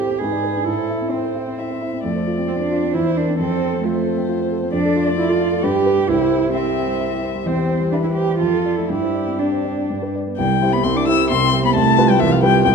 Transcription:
Already playing: A2 C4 E4 G4 A4 C5
0.10 C4
0.19 G#2 G#4 B4
0.32 D5
0.43 B4
0.55 D4
0.65 A2 E4 A4
0.78 C5
0.90 E4
1.01 C4
1.11 C4 E4 C5
1.24 C5
1.35 E4
1.47 C4
1.58 E4 E5
1.71 C5
1.81 E4
1.93 C4
2.03 F2 A3 D5
2.15 C5
2.27 F4
2.38 C4
2.48 C4 F4
2.60 D4 C5
2.71 F4
2.83 C4
2.94 E2 E4 C5
3.06 C5
3.17 D4 A#4
3.28 C4
3.39 F2 C4 A4
3.51 C5
3.63 A4
3.73 C4
3.83 A3 F4 C5
3.95 C5
4.06 A4
4.17 C4
4.29 F4
4.40 C5
4.52 A4
4.62 C4
4.73 F2 D4 D5
4.85 A4
4.96 F4
5.07 A3
5.17 E4 F4
5.29 F4 A4
5.40 F4
5.52 A3
5.63 G2 G4 B4
5.74 G4
5.86 B4
5.98 G3
6.08 C2 E4 C5
6.20 G4
6.31 C5
6.43 G3
6.54 C4 E4 E5
6.66 G4
6.77 C5
6.87 G3
7.00 E4
7.11 G4
7.22 C5
7.35 G3
7.45 E2 C4 C5
7.57 G4
7.69 C5
7.81 G3
7.92 D4 E4 B4
8.04 E4 G4
8.15 G4 C5
8.29 G3
8.39 F2 F4 A4
8.53 A4
8.65 D5
8.77 A3 E4
8.89 G2 E4 G4
9.02 C5
9.14 D5
9.27 C4
9.39 D4
9.52 C5
9.65 D5
9.78 C4
9.90 G2
10.02 B4
10.15 D5
10.27 B3
10.37 C2 C3 G3 G5
10.62 G3 E4 C5
10.72 B3 B5
10.83 C2 C3 C4 C6
10.96 D4 D6
11.06 G3 E4 C5 E6
11.30 C2 C3 C4 C6
11.53 G3 E4 C5
11.64 B3 B5
11.75 C2 C3 A3 A5
11.97 G3 F4 B4
12.09 G3 G5
12.19 C2 C3 E3 E5
12.31 F3 F5
12.42 G3 F4 B4 G5
12.65 C2 C3 G3 G5

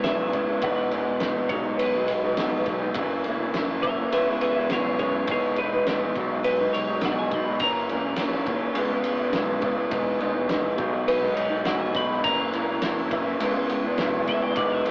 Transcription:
0.04 B1 C#3 G#3 B3 E4 E5, snare, ride
0.33 C#2 C#3 G#3 B3 E4, kick, ride
0.47 G#3 B3 E4
0.62 E1 E3 G#3 B3 D#4 F#5, kick, ride
0.91 E1 E3 G#3 B3 D#4, ride
1.06 G#3 B3 D#4
1.20 E1 E3 G#3 B3 D#4, snare, ride
1.35 G#3 B3 D#4
1.49 B1 B2 F#3 G#3 C#5, kick, ride
1.54 D#4
1.64 F#3 G#3 D#4
1.78 B1 B4, ride
1.94 F#3 G#3 D#4
2.08 B1, ride
2.23 F#3 G#3 D#4
2.37 B1 B2 F#3 G#3 D#4, snare, ride
2.66 B1 B2 F#3 G#3, kick, ride
2.70 D#4
2.82 F#3 G#3 D#4
2.94 F#1 F#2 C#3 E3 A#3, kick, ride
2.99 E4
3.24 E1 C#3 E3 A#3, ride
3.29 E4
3.40 E3 A#3 E4
3.54 F#1 F#2 C#3 E3 A#3 E4, snare, ride
3.71 E3 A#3 E4
3.82 C#3 E3 A#3 C#5 E5, kick, ride
3.86 E4
3.98 E3 A#3 E4
4.12 C#2 C#3 G#3 B3 E4 B4 E5, ride
4.27 G#3 B3 E4
4.41 C#2 B4 E5, ride
4.56 G#3 B3 E4
4.70 B1 C#3 G#3 B3 E4 G#4 C#5, snare, ride
4.99 F#2 C#3 G#3 B3 E4 G#4 C#5, kick, ride
5.15 G#3 B3 E4
5.27 E1 E3 G#3 B3 D#4 G#4, kick, ride
5.32 C#5
5.56 E1 E3 G#3 B3 D#4 B4, ride
5.72 G#3 B3 D#4
5.86 E1 E3 G#3 B3 D#4, snare, ride
6.01 G#3 B3 D#4
6.16 B1 B2 F#3 G#3 D#4, kick, ride
6.31 F#3 G#3 D#4
6.44 B1 B4, ride
6.60 F#3 G#3 D#4
6.73 B1 C#5, ride
6.88 F#3 G#3 D#4
7.01 B1 B2 F#3 G#3 D#4 F#5, snare, ride
7.19 G#5
7.31 B1 B2 F#3 G#3 D#4 B5, kick, ride
7.47 F#3 G#3 D#4
7.60 F#1 F#2 C#3 E3 A#3 C#4 A#5, kick, ride
7.89 E1 C#3 E3 A#3 C#4, ride
8.04 E3 A#3 C#4
8.16 D#2 F#2 C#3 E3 A#3 C#4, snare, ride
8.32 E3 A#3 C#4
8.46 C#3 E3 A#3 C#4, kick, ride
8.61 E3 A#3 C#4
8.74 C#2 C#3 G#3 B3 E4, ride
8.90 G#3 B3 E4
9.04 C#2, ride
9.19 G#3 B3 E4
9.32 B1 C#3 G#3 B3 E4, snare, ride
9.61 C#2 C#3 G#3 B3 E4, kick, ride
9.74 G#3 B3 E4
9.89 E1 E3 G#3 B3 D#4, kick, ride
10.19 E1 E3 G#3 B3 D#4, ride
10.33 G#3 B3 D#4
10.48 E1 E3 G#3 B3 D#4, snare, ride
10.62 G#3 B3 D#4
10.76 B1 B2 F#3 G#3 D#4, kick, ride
10.91 F#3 G#3 D#4
11.08 B1 B4, ride
11.21 F#3 G#3 D#4
11.35 B1 C#5, ride
11.50 F#3 G#3 D#4
11.64 B1 B2 F#3 G#3 D#4 F#5, snare, ride
11.80 G#5
11.93 B1 B2 F#3 G#3 D#4 B5, kick, ride
12.08 F#3 G#3 D#4
12.23 F#1 F#2 C#3 E3 A#3 E4 A#5, kick, ride
12.51 E1 C#3 E3 A#3 E4, ride
12.68 E3 A#3 E4
12.81 F#1 F#2 C#3 E3 A#3 E4, snare, ride
12.95 E3 A#3 E4
13.10 C#3 E3 A#3 E4, kick, ride
13.24 E3 A#3 E4
13.39 C#2 C#3 G#3 B3 E4, ride
13.54 G#3 B3 E4
13.70 C#2, ride
13.84 G#3 B3 E4
13.98 B1 C#3 G#3 B3 E4, snare, ride
14.27 C#2 C#3 G#3 B3 E4 E5, kick, ride
14.41 G#3 B3 E4 G5
14.56 E1 E3 G#3 B3 D#4 D5, kick, ride
14.72 E5
14.84 E1 E3 G#3 G5, ride

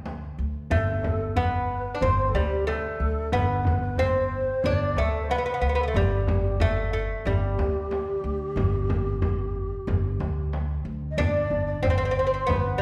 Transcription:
Already playing: D2
0.06 tombak tek, frame drum
0.22 tombak ka
0.38 D2
0.70 G1 A3 A4, tombak dum, frame drum
1.04 tombak dum, frame drum
1.20 tombak ka
1.36 B3 B4, tombak dum, frame drum
1.53 tombak ka
1.69 tombak ka
1.95 D4
2.01 G1 C4 C5, tombak dum, frame drum
2.28 A4
2.34 D2 G3 G4, tombak tek, frame drum
2.52 tombak ka
2.67 A3 A4, tombak tek, frame drum
2.84 tombak ka
3.00 D2
3.32 G1 B3 B4, tombak dum, frame drum
3.40 A4
3.47 B4
3.65 tombak dum, frame drum
3.81 B4, tombak ka
3.98 C4 C5, tombak dum, frame drum
4.16 tombak ka
4.32 tombak ka
4.63 G1 D4 D5, tombak dum, frame drum
4.96 D2 A3 A4, tombak tek, frame drum
5.13 tombak ka
5.23 C5
5.30 B3 B4, tombak tek, frame drum
5.38 B3
5.46 B3, tombak ka
5.54 B3
5.61 D2 B3
5.69 B3
5.75 B3 A4
5.83 B3
5.88 A3
5.94 G1 G3 G4, tombak dum, frame drum
6.27 tombak dum, frame drum
6.45 G4, tombak ka
6.60 A3 A4, frame drum, tombak dum
6.77 tombak ka
6.93 A3, tombak ka
7.25 G1 G3 G4, frame drum, tombak dum
7.58 D2, tombak tek, frame drum
7.76 tombak ka
7.91 tombak tek, frame drum
8.09 tombak ka
8.24 D2
8.56 G1, tombak dum, frame drum
8.73 tombak ka
8.89 tombak dum, frame drum
9.06 tombak ka
9.22 frame drum, tombak dum
9.39 tombak ka
9.55 tombak ka
9.71 tombak ka
9.87 G1, tombak dum, frame drum
10.20 D2, tombak tek, frame drum
10.53 tombak tek, frame drum
10.70 tombak ka
10.85 D2
11.02 tombak ka
11.11 D#5
11.17 G1 D4 D5, tombak dum, frame drum
11.50 G1, tombak dum
11.67 D5
11.82 G1 C4 C5, tombak dum, frame drum
11.90 C4
11.98 C4, tombak ka
12.05 C4
12.11 C4
12.17 C4, tombak ka
12.27 C4
12.34 C4
12.47 G1 B3 B4, frame drum, tombak dum
12.78 G3

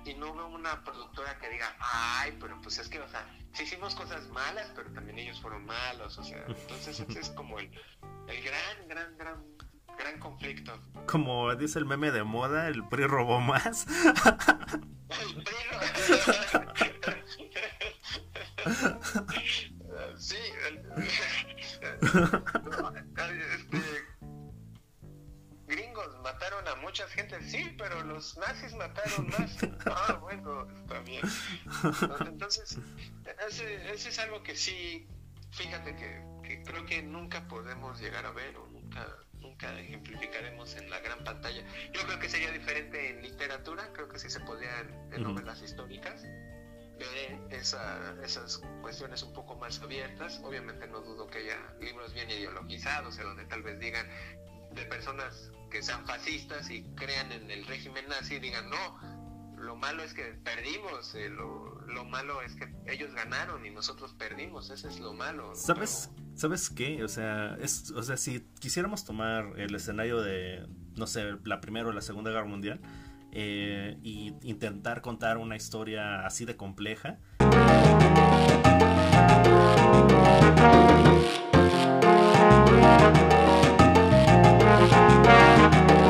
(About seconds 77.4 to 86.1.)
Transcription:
Already playing: C2 F3 G#3
77.52 F#3 A#3 F#4 F#5, cowbell, high conga, low agogo, long guiro
77.68 D#3 D#4 D#5, high conga, low agogo
77.84 D#2 D#3 G#3, cowbell, high conga, low timbale, short guiro
78.00 D#3 F#3 F#4 F#5, cowbell, high conga, low agogo, short guiro
78.16 cowbell, high conga, low agogo, long guiro
78.32 A#3 A#4 A#5, high conga
78.48 cowbell, high conga, low agogo, short guiro
78.64 F2 D#4 D#5 D#6, cowbell, low conga, low agogo, short guiro
78.80 A3 A4 A5, cowbell, high conga, low agogo, long guiro
78.96 D#3 D#4 D#5, high conga
79.12 A#1 C3 F3, cowbell, high conga, low agogo, short guiro
79.28 G#3 G#4 G#5, cowbell, high conga, low agogo, short guiro
79.44 F3 G#3 F4 F5, cowbell, high conga, low agogo, long guiro
79.61 high conga
79.77 F3 G#3 A#3 A#4 A#5, cowbell, high conga, low agogo, short guiro
79.93 C2, short guiro
80.09 D#3 F#3 F#4 F#5, cowbell, high conga, low agogo, long guiro
80.24 D#3 D#4 D#5, high conga, low agogo
80.41 D#2 D#3 G#3, cowbell, high conga, low timbale, short guiro
80.57 F#3 A#3 F#4 F#5, cowbell, high conga, low agogo, short guiro
80.72 D#2 F4 F#4 A#4, cowbell, high conga, high timbale, long guiro
80.88 D#2 F4 F#4 A#4, cowbell, high conga, high timbale, long guiro
81.05 D#2 F4 F#4 A#4, cowbell, high conga, high timbale, long guiro
81.53 F2 F4 A4 C5, cowbell, high conga, high timbale, long guiro
81.71 C3 F3
82.02 F3 G#3 F4 F5, cowbell, high conga, low agogo, long guiro
82.18 high conga
82.34 F3 G#3 A#3 A#4 A#5, cowbell, high conga, low agogo, short guiro
82.50 C2, short guiro
82.66 F#3 A#3 F#4 F#5, cowbell, high conga, low agogo, long guiro
82.82 D#3 D#4 D#5, high conga, low agogo
82.98 D#2 D#3 G#3, cowbell, high conga, low timbale, short guiro
83.14 D#3 F#3 F#4 F#5, cowbell, high conga, low agogo, short guiro
83.30 cowbell, high conga, low agogo, long guiro
83.47 A#3 A#4 A#5, high conga
83.63 cowbell, high conga, low agogo, short guiro
83.78 F2 D#4 D#5 D#6, cowbell, low conga, low agogo, short guiro
83.95 A3 A4 A5, cowbell, high conga, low agogo, long guiro
84.11 C2 D#3 D#4 D#5, high conga
84.27 A#1 C3 F3, cowbell, high conga, low agogo, short guiro
84.43 G#3 G#4 G#5, cowbell, high conga, low agogo, short guiro
84.59 F3 G#3 F4 F5, cowbell, high conga, low agogo, long guiro
84.76 F3 G#3, high conga
84.91 F3 G#3 A#3 A#4 A#5, cowbell, high conga, low agogo, short guiro
85.08 C2, short guiro
85.24 F#3 A#3 F#4 F#5, cowbell, high conga, low agogo, long guiro
85.40 D#3 D#4 D#5, high conga, low agogo
85.56 D#2 D#3 G#3, cowbell, high conga, low timbale, short guiro
85.72 D#3 F#3 F#4 F#5, cowbell, high conga, low agogo, short guiro
85.89 cowbell, high conga, high timbale, low agogo, long guiro
85.99 high timbale
86.05 A#3 A#4 A#5, high conga

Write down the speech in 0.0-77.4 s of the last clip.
Y no veo una productora que diga, ay, pero pues es que, o sea, sí hicimos cosas malas, pero también ellos fueron malos, o sea, entonces ese es como el, el gran, gran, gran gran conflicto. Como dice el meme de moda, el PRI robó más. el PRI sí, este, gringos mataron a mucha gente, sí, pero los nazis mataron más. Ah, bueno, está bien. Entonces, ese, ese es algo que sí, fíjate que, que creo que nunca podemos llegar a ver o nunca nunca ejemplificaremos en la gran pantalla. Yo creo que sería diferente en literatura, creo que sí se podrían en novelas históricas ver esa, esas cuestiones un poco más abiertas. Obviamente no dudo que haya libros bien ideologizados, en donde tal vez digan de personas que sean fascistas y crean en el régimen nazi, digan no, lo malo es que perdimos, eh, lo, lo, malo es que ellos ganaron y nosotros perdimos, ese es lo malo. ¿Sabes, ¿sabes qué? O sea, es, o sea, si quisiéramos tomar el escenario de, no sé, la Primera o la Segunda Guerra Mundial eh, y intentar contar una historia así de compleja,